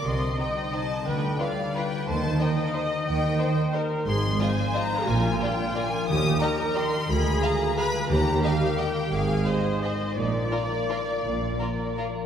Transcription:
X:1
M:3/4
L:1/16
Q:1/4=175
K:Cdor
V:1 name="Violin section"
c'4 g4 a4 | g4 f4 g4 | a4 g3 f e4 | g6 z6 |
[K:Eb] c'4 a4 b4 | a4 g4 a4 | e'4 b4 c'4 | =b4 _b4 =b4 |
b4 f4 g4 | f4 e4 c4 | d12- | d8 z4 |]
V:2 name="Viola section"
e12 | =B4 d4 B4 | c4 e8- | e4 c4 B4 |
[K:Eb] A4 c8 | F12 | G4 B8 | A8 =B4 |
G12 | A4 c4 e4 | d12- | d8- d2 z2 |]
V:3 name="Violin section"
z4 [Ec]4 [Ec]4 | z4 [F=B]4 [FB]4 | z4 [Ec]4 [Ec]4 | z4 [Ec]4 [Ec]4 |
[K:Eb] z4 [Fe]4 [Fe]4 | z4 [Fd]4 [Fd]4 | z4 [Ge]4 [Ge]4 | z4 [Af]4 [Af]4 |
z4 [Ge]4 [Ge]4 | z4 [Ac]4 [Ac]4 | z4 [FB]4 [FB]4 | z4 [FB]4 [FB]4 |]
V:4 name="Harp"
C,2 G,2 E2 G2 c2 E2 | D,2 G,2 F2 G2 =B2 F2 | E,2 E2 c2 e2 G2 c2 | E,2 E2 c2 e2 G2 c2 |
[K:Eb] A,,2 F,2 E2 F2 c2 E2 | B,,2 F,2 D2 F2 B2 D2 | E,2 E2 B2 e2 G2 B2 | D,2 A,2 F2 A2 F2 A,2 |
E,2 E2 B2 e2 G2 B2 | A,,2 A,2 E2 A2 c2 E2 | B,,2 B,2 B2 F2 B2 B,2 | B,,2 F,2 B2 F2 B2 B,2 |]
V:5 name="Cello section" clef=bass
C,4 z8 | D,4 z8 | E,4 z8 | E,4 z8 |
[K:Eb] A,,4 z8 | B,,4 z8 | E,,4 z8 | D,,4 z8 |
E,,4 z8 | A,,4 z8 | B,,4 z8 | B,,4 z8 |]
V:6 name="Double bass section" clef=bass
C,,4 z8 | D,,4 z8 | E,,4 z8 | E,,4 z8 |
[K:Eb] A,,,4 z8 | B,,,4 z8 | E,,4 z8 | D,,4 z8 |
E,,4 z8 | A,,,4 z8 | B,,,4 z8 | B,,,4 z8 |]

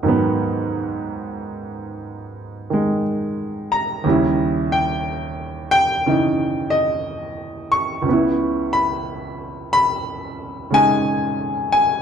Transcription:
X:1
M:4/4
L:1/8
Q:"Swing" 1/4=60
K:G#m
V:1 name="Grand piano"
f6 z a- | a =g2 g2 d2 c'- | c' b2 b2 g2 g |]
V:2 name="Grand piano" clef=bass
[G,,D,F,B,]4- [G,,D,F,B,] [D,G,]3 | [D,,C,=G,E]4 [C,E,D]4 | [C,,C,B,E]4- [C,,C,B,E] [C,G,D]3 |]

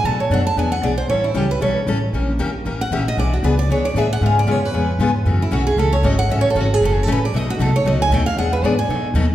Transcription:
X:1
M:4/4
L:1/8
Q:"Swing" 1/4=231
K:Emix
V:1 name="Steel-string acoustic guitar"
a c f a g f d =c | c E =G B c3 z | z4 z f e ^d | d F B d c d e f |
^e d c B4- B | z E F G A c ^d f | (3e c A F G (3A G A B d | ^d F A c d g =g =f |
f B d g3 z2 |]
V:2 name="Steel-string acoustic guitar"
[B,,F,A,DF] z [B,,F,A,DF] z [E,B,DG] z [E,B,DG] z | [E,=G,CEA] z [E,G,CEA] z [E,G,CEA] z [E,G,CEA] z | [E,^A,C=G^A] z [E,A,CGA] z [E,A,CGA] z [E,A,CGA] z | [E,B,DG] z [E,B,DG] z [E,B,DG] z [E,B,DG] z |
[C,G,B,^EG] z [C,G,B,EG] z [C,G,B,EG] z [C,G,B,EG] z | [C,E,A,CF] z [C,E,A,CF] z [C,E,A,CF] z [C,E,A,CF] z | [C,E,A,CF] z [C,E,A,CF] z [C,E,A,CF] z [C,E,A,CF] z | [B,,F,A,^DF] z [B,,F,A,DF] z [B,,F,A,DF] z [B,,F,A,DF] z |
[E,B,DG] z [E,B,DG] z [B,,F,A,^DF] z [B,,F,A,DF] z |]
V:3 name="Upright bass" clef=bass
B,,2 F,,2 E,,2 B,,,2 | A,,,2 C,,2 B,,,2 A,,,2 | ^A,,,2 =G,,,2 =A,,,2 ^A,,,2 | B,,,2 C,,2 D,,2 A,,2 |
G,,2 F,,2 ^E,,2 G,,2 | F,,2 B,,,2 C,,2 G,,,2 | A,,,2 G,,,2 F,,,2 A,,,2 | B,,,2 =C,,2 ^C,,2 ^D,,2 |
E,,2 G,,2 B,,2 ^D,,2 |]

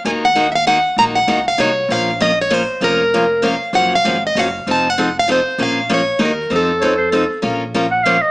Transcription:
X:1
M:3/4
L:1/16
Q:"Swing" 1/4=195
K:Bbm
V:1 name="Steel-string acoustic guitar"
a2 g3- g/2 =e/2 f2 g4 | b2 g4 f2 d4 | f4 e2 d2 c4 | B8 f4 |
g2 f4 e2 f4 | =a2 g4 f2 c4 | f4 d4 B4 | =A8 z4 |
z12 |]
V:2 name="Clarinet"
z12 | z12 | z12 | z12 |
z12 | z12 | z12 | z4 d2 c2 =A4 |
z6 g2 f2 e2 |]
V:3 name="Steel-string acoustic guitar"
[E,B,EGB]2 z2 [E,B,EGB]2 z2 [E,B,EGB]2 z2 | [E,B,EGB]2 z2 [E,B,EGB]2 z2 [E,B,EGB]2 z2 | [F,B,DFB]2 z2 [F,B,DFB]2 z2 [F,B,DFB]2 z2 | [F,B,DFB]2 z2 [F,B,DFB]2 z2 [F,B,DFB]2 z2 |
[D,F,B,DG]2 z2 [D,F,B,DG]2 z2 [D,F,B,DG]2 z2 | [F,CE=A]2 z2 [F,CEA]2 z2 [F,CEA]2 z2 | [F,B,DFB]2 z2 [F,B,DFB]2 z2 [E,B,EGB]2 z2 | [F,CE=A]2 z2 [F,CEA]2 z2 [F,CEA]2 z2 |
[F,B,DFB]2 z2 [F,B,DFB]2 z2 [F,B,DFB]2 z2 |]
V:4 name="Upright bass" clef=bass
E,,12 | B,,,4 D,,4 C,,4 | B,,,12 | F,,,12 |
G,,,4 A,,,4 G,,,4 | F,,,12 | B,,,8 E,,4 | F,,12 |
B,,,12 |]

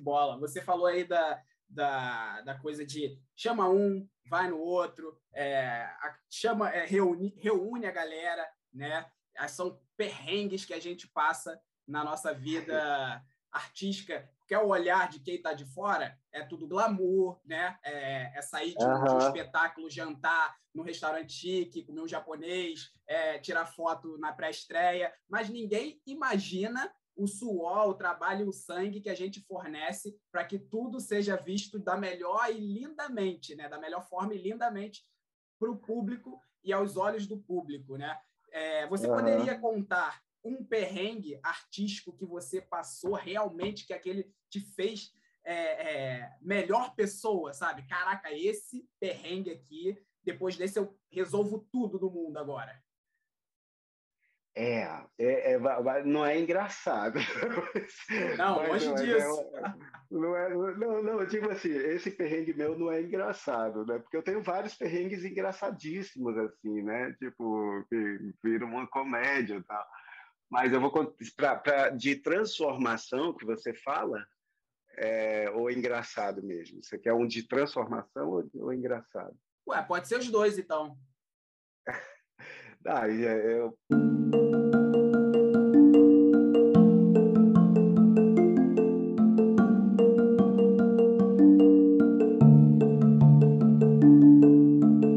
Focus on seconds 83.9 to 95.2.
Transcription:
X:1
M:7/8
L:1/16
Q:1/4=74
K:Dm
V:1 name="Kalimba"
B,2 B B,2 B B, B2 D B2 B, B | A,2 A A,2 A A, A2 C A2 A, A | B,2 B B,2 B B, B2 D B2 B, A | A,2 A A,2 A A, A2 D A2 A, A |]
V:2 name="Kalimba" clef=bass
z4 B,4 B,6 | F,4 F,4 F6 | G,4 G,4 G,6 | D,4 D,4 D6 |]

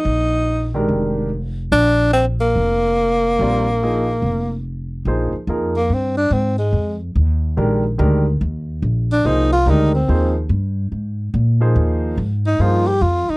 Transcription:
X:1
M:4/4
L:1/8
Q:"Swing" 1/4=144
K:Bbmix
V:1 name="Grand piano"
z3 [E,A,DGB]3 z2 | z8 | [G,CFBd] z [F,B,EAe] z4 z | [F,B,EAc] z [F,B,EAB] z4 z |
z4 [E,A,DGB] z [E,A,DGB] z | z4 [F,B,EAc] z [E,A,DGB] z | [F,B,EAc] z6 [F,B,EAc]- | [F,B,EAc]2 z2 [F,B,EAc] z3 |]
V:2 name="Tenor saxophone"
E3 z4 z | D2 C B,4- B,- | B,6 z2 | z3 B, C D C A,- |
A, z6 z | z3 D E F E C- | C z6 z | z3 E F G F E |]
V:3 name="Upright bass" clef=bass
B,,,4 F,,,4 | B,,,4 F,,,4 | B,,,4 F,,,4 | B,,, z F,,2 G,,2 A,,2 |
F,,2 E,,2 B,,,2 D,,2 | E,,2 B,,,2 C,,2 D,,2 | E,,2 G,,2 A,,2 B,,2 | E,,2 A,,2 G,,2 F,, z |]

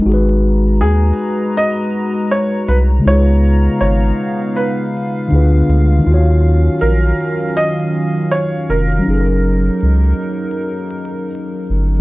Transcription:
X:1
M:4/4
L:1/8
Q:"Swing 16ths" 1/4=80
K:G#dor
V:1 name="Felt piano"
z2 G2 d2 c B | c2 c2 B3 z | z2 A2 d2 c A- | A6 z2 |]
V:2 name="Tine electric piano"
[G,DFGB]8 | [C,G,DEGB]6 [=D,=D=E=F_AB]2 | [D,DEFc]8 | [F,CDG=A^A]8 |]
V:3 name="Analog synth pad"
[G,FBa]8 | [C,B,Dea]6 [=D,_A,B,]2 | [D,F,C]8 | [F,DA]8 |]
V:4 name="Analog synth bass" clef=bass
G,,,2 D,, z4 ^B,,, | C,,2 G,,, z3 =D,, D,, | D,,2 A,,, z4 E,,, | F,,,2 C,, z4 =G,,, |]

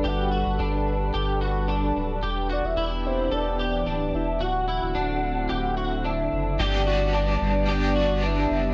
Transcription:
X:1
M:4/4
L:1/16
Q:1/4=110
K:G
V:1 name="Soft synth lead"
f4 z12 | z2 d e3 c2 d6 e2 | f12 e4 | d8 d4 e4 |]
V:2 name="Clean electric guitar"
G2 F2 D4 G2 F2 D4 | G2 F2 E4 A2 G2 D4 | F2 E2 D4 G2 F2 D4 | G2 F2 D4 G2 F2 D4 |]
V:3 name="Analog synth pad"
[G,DAB]16 | [E,B,DG]16 | [D,A,CE]16 | [G,B,D]16 |]
V:4 name="Overdriven electric guitar"
z16 | z16 | z16 | [G,,D,G,B,DG]2 [G,B,DG]6 [G,B,DG]8 |]
V:5 name="Sub bass" clef=bass
G,,,3 G,,, G,,,4 G,,,6 D,,,2 | E,,,3 E,,, E,,,4 E,,,4 D,,,2 E,,,2 | D,,,3 D,,, D,,,4 D,,,6 F,,,2 | G,,,6 G,,,8 F,,,2 |]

